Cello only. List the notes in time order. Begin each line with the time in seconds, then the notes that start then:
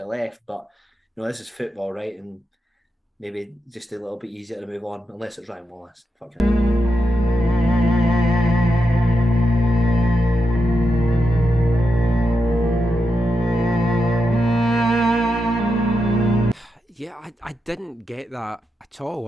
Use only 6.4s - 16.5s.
Already playing: G#3
6.88 F3
9.32 F3
10.54 D#3
11.78 F3
12.44 E3
13.09 F3
14.35 A#3
15.59 G#3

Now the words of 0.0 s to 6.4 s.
left. But you know, this is football, right? And maybe just a little bit easier to move on, unless it's Ryan Wallace.